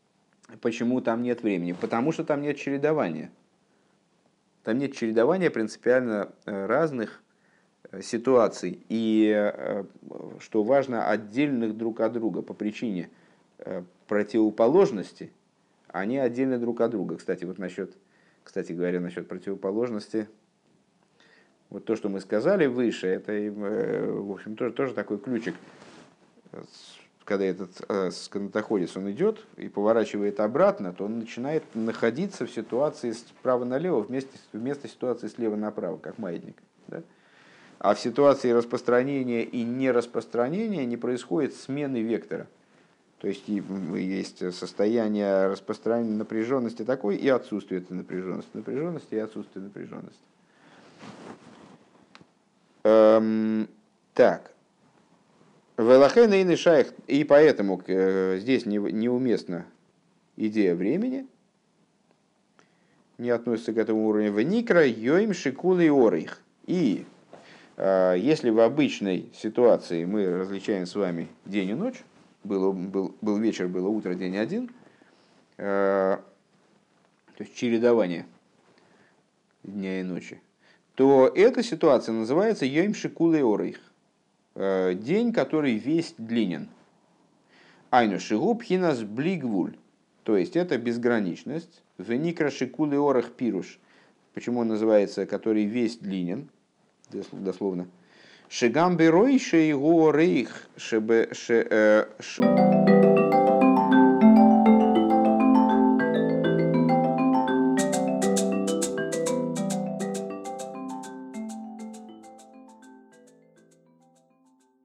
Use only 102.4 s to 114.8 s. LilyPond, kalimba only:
<<
  \new Staff \with { instrumentName = "Kalimba" } { \time 12/8 \key c \lydian \tempo 4. = 135 r8 fis''4 g'8 g'4 g''8 c''4 a''4. | r8 g''4 a'8 a'4 g''8 c''4 a''4. | r8 d''4 e'8 e'4 g''8 c''4 a''4. | r8 fis''4 g'8 g'4 b'8 e'4 c''4. |
r8 fis''4 g'8 g'4 g''8 c''4 a''4. | r8 g''4 a'8 a'4 g''8 c''4 a''4. | r8 d''4 e'8 e'4 g''8 c''4 a''4. | }
  \new Staff \with { instrumentName = "Kalimba" } { \time 12/8 \key c \lydian g4 r8 g4 d'8 r4 c'4 c'4 | a4 r8 a4 e'8 r4 c'4 c'4 | e4 r8 e4 b8 r4 c'4 c'4 | g4 r8 g4 d'8 r4 e4 e4 |
g4 r8 g4 d'8 r4 c'4 c'4 | a4 r8 a4 e'8 r4 c'4 c'4 | e4 r8 e4 b8 r4 c'4 c'4 | }
>>